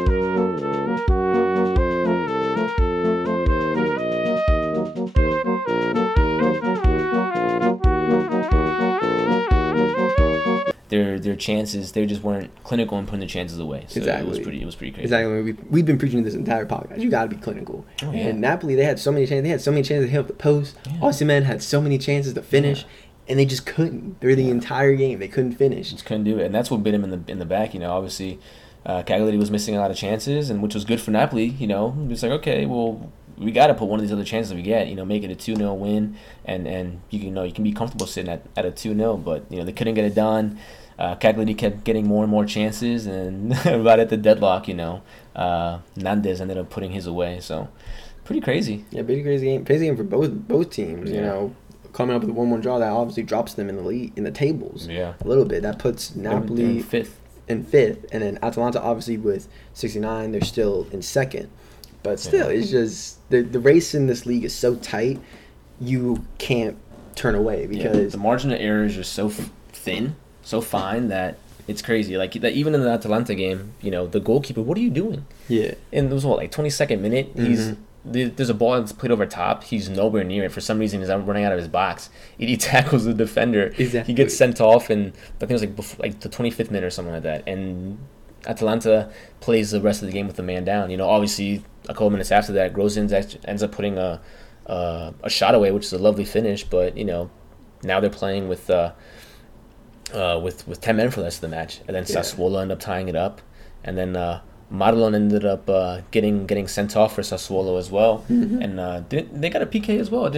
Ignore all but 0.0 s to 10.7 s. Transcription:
Already playing: cornet C5, trumpet C5
0.06 tuba F#2, cornet A#4, trumpet A#4, kick
0.21 snare
0.34 euphonium F#3, french horn A#3, cornet A4, trumpet A4, snare
0.57 tuba C#2, cornet A4, trumpet A4, snare
0.72 snare
0.86 euphonium F#3, french horn A#3, cornet A#4, trumpet A#4
0.96 snare
1.08 tuba F#2, cornet F#4, trumpet F#4, kick
1.33 euphonium F#3, french horn A#3, snare
1.55 euphonium F#3, french horn A#3, snare
1.64 snare
1.76 tuba F2, cornet C5, trumpet C5, kick
1.90 snare
2.04 euphonium F3, french horn A3, cornet A#4, trumpet A#4, snare
2.27 tuba C2, cornet A4, trumpet A4, snare
2.42 snare
2.55 euphonium F3, french horn A3, trumpet A#4, cornet A#4, snare
2.67 snare
2.77 tuba F2, trumpet A4, cornet A4, kick
3.03 euphonium F3, french horn A3, snare
3.25 euphonium F3, french horn A3, trumpet C5, cornet C5, snare
3.46 tuba D#2, trumpet C5, cornet C5, kick
3.60 snare
3.74 euphonium F#3, french horn A#3, trumpet A#4, cornet A#4, snare
3.85 snare
3.96 tuba A#1, trumpet D#5, cornet D#5, snare
4.11 snare
4.25 euphonium F#3, french horn A#3, snare
4.36 snare
4.48 tuba D#2, kick
4.61 snare
4.73 euphonium F#3, french horn A#3, snare
4.84 snare
4.95 euphonium F#3, french horn A#3, snare
5.06 snare
5.16 tuba D#2, trumpet C5, cornet C5, kick
5.30 snare
5.44 euphonium F#3, french horn A#3, trumpet C5, cornet C5
5.66 tuba A#1, cornet A#4, trumpet A#4, snare
5.81 snare
5.94 euphonium F#3, french horn A#3, trumpet A4, cornet A4, snare
6.16 tuba D#2, cornet A#4, trumpet A#4, kick
6.40 french horn A#3, cornet C5, trumpet C5, snare
6.44 euphonium F#3
6.53 snare
6.61 euphonium F#3, french horn A#3, cornet A#4, trumpet A#4, snare
6.74 snare
6.81 tuba D#2, cornet F#4, trumpet F#4, kick
6.98 snare
7.12 euphonium F#3, french horn A#3, snare
7.31 tuba A#1, cornet F4, trumpet F4, snare
7.48 snare
7.59 french horn A#3, trumpet F4, cornet F4, snare
7.64 euphonium F#3
7.81 trumpet F#4, cornet F#4, kick
7.85 tuba D#2
8.09 euphonium F#3, french horn A#3, snare
8.19 snare
8.28 french horn A#3, trumpet D#4, cornet D#4, snare
8.32 euphonium F#3
8.42 snare
8.49 tuba D#2, trumpet F#4, cornet F#4, kick
8.66 snare
8.79 euphonium F#3, french horn A#3, snare
8.98 tuba A#1, trumpet A4, cornet A4
9.02 snare
9.17 snare
9.26 euphonium F#3, french horn A#3, trumpet A#4, cornet A#4
9.31 snare
9.48 tuba D#2, cornet F#4, trumpet F#4, kick
9.73 euphonium F#3, french horn A#3, trumpet A#4, cornet A#4, snare
9.87 snare
9.94 euphonium F#3, french horn A#3, trumpet C5, cornet C5, snare
10.08 snare
10.15 tuba D#2, trumpet C#5, cornet C#5, kick
10.32 snare
10.45 euphonium F#3, french horn A#3, snare
10.55 snare
10.65 tuba A#1, cornet C#5, trumpet C#5, snare

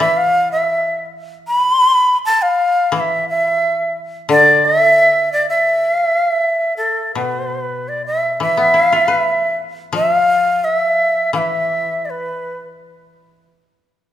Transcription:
0.00 koto E3, shakuhachi E5
0.17 shakuhachi F5
0.52 shakuhachi E5
1.48 shakuhachi B5
2.25 shakuhachi A5
2.42 shakuhachi F5
2.92 koto E3
2.96 shakuhachi E5 F5
3.30 shakuhachi E5
4.29 koto D3, shakuhachi D5
4.65 shakuhachi E5
5.33 shakuhachi D5
5.49 shakuhachi E5
6.77 shakuhachi A4
7.14 koto B2, shakuhachi B4
7.88 shakuhachi D5
8.06 shakuhachi E5
8.40 koto E3, shakuhachi E5
8.57 koto B3
8.74 koto E4
8.92 koto F4
9.08 koto B4
9.93 koto F3, shakuhachi E5
10.12 shakuhachi F5
10.64 shakuhachi E5
11.33 koto E3, shakuhachi F5
11.38 shakuhachi E5
12.05 shakuhachi D5
12.10 shakuhachi B4

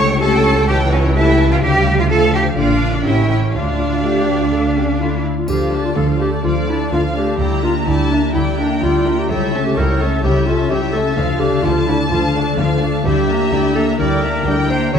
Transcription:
Already playing: double bass section C#2, harp C#3 C#4 E4 G4, viola section A3, cello section C#5, violin section C#6
0.09 violin section G5
0.20 french horn section A3 G4, viola section C#4, harp G4, cello section A4, violin section A5
0.32 violin section G5
0.44 harp E4, violin section A5
0.56 violin section G5
0.68 harp C#3, viola section E3, cello section G4, violin section G5 A5
0.81 violin section G5
0.92 harp C#4, cello section C#4, violin section C#5 A5
1.04 violin section G5
1.15 french horn section A3 G4, cello section E4, harp G4, violin section E5 A5
1.28 violin section G5
1.39 harp E4, violin section A5
1.51 cello section F4, violin section F5 G5
1.63 double bass section D2, harp D3, viola section G3, cello section G4, violin section F5 G5
1.87 harp A3
1.99 cello section F4, violin section F5
2.10 viola section F3, french horn section A3 F4, harp F4, cello section A4, violin section F5 A5
2.34 harp D4, cello section G4, violin section G5
2.57 double bass section A#1, harp A#2, french horn section A#3 D4, viola section D4, cello section F4, violin section D5 F5
2.81 harp F4 A#4
2.94 cello section D4, violin section D5
3.05 double bass section A1, harp A2, french horn section A#3 G4, viola section C#4, cello section E4, violin section E5 G5
3.30 cello section E4, harp G4 A#4, violin section E5
3.54 double bass section D2, harp D3, cello section D4, viola section F4, violin section D5 F5
3.79 harp A3
4.02 french horn section A3 F4, harp F4, viola section G4
4.40 viola section F4
4.51 harp D3, viola section A4
4.75 harp A3, clarinet C#4, viola section G4
4.99 french horn section A3 F4, clarinet E4, harp F4, viola section F4
5.24 harp D4, viola section E4
5.38 clarinet F4
5.48 double bass section D2, cello section D3, harp D3, viola section F3 F4, clarinet G4, violin section A4 F5, triangle
5.72 harp A3, viola section A3 D4, violin section D5 A5
5.85 clarinet F4
5.96 double bass section D2, cello section D3, viola section F3 F4, harp F4, violin section A4 F5, clarinet A4
6.19 viola section A3 D4, harp D4, clarinet G4, violin section D5 A5
6.43 double bass section D2, harp D3, cello section D3, viola section F3 F4, clarinet F4, violin section A4 D5 F5
6.67 harp A3, viola section A3 D4, clarinet E4, violin section D5 A5
6.91 double bass section D2, cello section D3, viola section F3 F4, harp F4, clarinet F4, violin section A4 F5
7.15 viola section A3 D4, harp D4, clarinet G4, violin section D5 A5
7.39 double bass section D2, harp D3, cello section D3, viola section G3 E4, violin section D5 G5 A#5
7.62 viola section A#3 D4, harp D4, clarinet F4, violin section E5 A#5
7.86 double bass section D2, cello section D3, viola section G3 E4, clarinet E4, harp G4, violin section D5 G5 A5
8.10 viola section A#3 D4, clarinet D4, harp E4, violin section E5 A#5
8.33 double bass section D2, harp D3, cello section D3, viola section G3 E4, clarinet E4, violin section D5 G5
8.57 viola section A#3 D4, harp D4, clarinet D4, violin section E5 A#5
8.81 double bass section D2, cello section D3, viola section G3 E4, clarinet F4, harp G4, violin section D5 G5
9.04 viola section A#3 D4, harp E4, violin section E5 A#5
9.19 clarinet G4
9.28 double bass section C#2, harp C#3, cello section C#3, viola section G3 E4, clarinet A4, violin section C#5 E5 G5
9.52 viola section A3 C#4, harp C#4, violin section E5 A5
9.66 clarinet G4
9.75 double bass section C#2, cello section C#3, viola section G3 E4, harp G4, clarinet A#4, violin section C#5 G5
9.99 viola section A3 C#4, harp E4, clarinet A4, violin section E5 A5
10.23 double bass section C#2, harp C#3, cello section C#3, viola section G3 E4, clarinet G4, violin section C#5 E5 G5
10.47 viola section A3 C#4, clarinet F4, violin section E5 A5
10.70 double bass section C#2, cello section C#3, viola section G3 E4, clarinet G4, violin section C#5 E5 G5
10.92 viola section A3 C#4, harp E4, clarinet A4, violin section E5 A5
11.17 double bass section D2, harp D3, cello section D3, viola section F3 F4, violin section A4 F5
11.40 harp A3, viola section A3 D4, clarinet G4, violin section D5 A5
11.63 double bass section D2, cello section D3, viola section F3 F4, clarinet F4, harp F4, violin section A4 F5 A5
11.87 viola section A3 D4, harp D4, clarinet E4, violin section D5 A5
12.11 double bass section D2, harp D3, cello section D3, viola section F3 F4, clarinet F4, violin section A4 F5
12.35 harp A3, viola section A3 D4, violin section D5 A5
12.58 double bass section D2, cello section D3, viola section F3 F4, harp F4, violin section A4 F5
12.82 viola section A3 D4, harp D4, violin section D5 A5
13.04 double bass section D2, harp D3, cello section D3, viola section G3 E4, clarinet G4, violin section D5 E5 G5
13.29 viola section A#3 D4, violin section E5 A#5
13.52 double bass section D2, cello section D3, viola section G3 E4, harp G4, violin section D5 G5
13.75 viola section A#3 D4, harp E4, clarinet A4, violin section E5 A#5
13.99 double bass section D2, harp D3, cello section D3, viola section G3 E4, clarinet A#4, violin section D5 G5
14.22 viola section A#3 D4, harp D4, violin section E5 A#5
14.46 double bass section D2, cello section D3, viola section G3 E4, harp G4, violin section D5 G5
14.69 viola section A#3 D4, harp E4, clarinet C5, violin section E5 A#5
14.93 double bass section C#2, harp C#3, cello section C#3, viola section G3 E4, clarinet C#5, violin section C#5 E5 G5

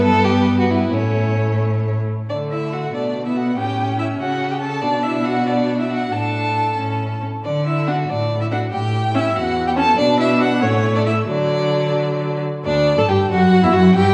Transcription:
Already playing: cello G2, viola B3, violin B4
0.03 violin A4
0.24 viola B3, violin G4
0.60 violin F#4
0.70 violin E4
0.93 cello A2, viola A3, violin C#4 C#5
2.29 cello D3, viola A3, violin D4 D5
2.51 violin E4 E5
2.73 violin F#4 F#5
2.94 cello B2, viola A3, violin D4 D5
3.26 viola B3, violin E4 E5
3.36 violin F#4 F#5
3.57 cello A2, viola C#4, violin G4 G5
3.99 violin E4 E5
4.19 cello C#3, violin F#4 F#5
4.51 violin G4 G5
4.61 violin A4 A5
4.82 cello B2, viola D4, violin D4 D5
5.03 violin E4 E5
5.25 violin F#4 F#5
5.46 viola D4, violin D4 D5
5.79 violin E4 E5
5.90 violin F#4 F#5
6.11 cello A2, viola D4, violin A4 A5
6.78 cello A2, viola C#4
7.44 cello D3, violin D4 D5
7.66 violin E4 E5
7.87 viola D4, violin F#4 F#5
8.09 cello A2, violin D4 D5
8.41 violin E4 E5
8.51 viola D4, violin F#4 F#5
8.72 cello A2, violin G4 G5
9.14 viola C#4, violin E4 E5
9.35 cello E2, violin F#4 F#5
9.67 violin G4 G5
9.77 viola C#4, violin A4 A5
9.98 cello B2, viola D4, violin D4 D5
10.19 violin E4 E5
10.40 violin F#4 F#5
10.62 cello A2, viola A3, violin C#4 C#5
10.96 violin D4 D5
11.06 violin E4 E5
11.29 cello D3, viola F#3, violin D4 D5
12.65 cello D2, viola D4, violin D4 D5
12.98 cello A2, viola A4, violin A4 A5
13.08 cello G2, viola G4, violin G4 G5
13.30 cello F#2, viola F#4, violin F#4 F#5
13.63 cello E2, viola E4, violin E4 E5
13.74 cello F#2, viola F#4, violin F#4 F#5
13.95 cello G2, viola G4, violin G4 G5

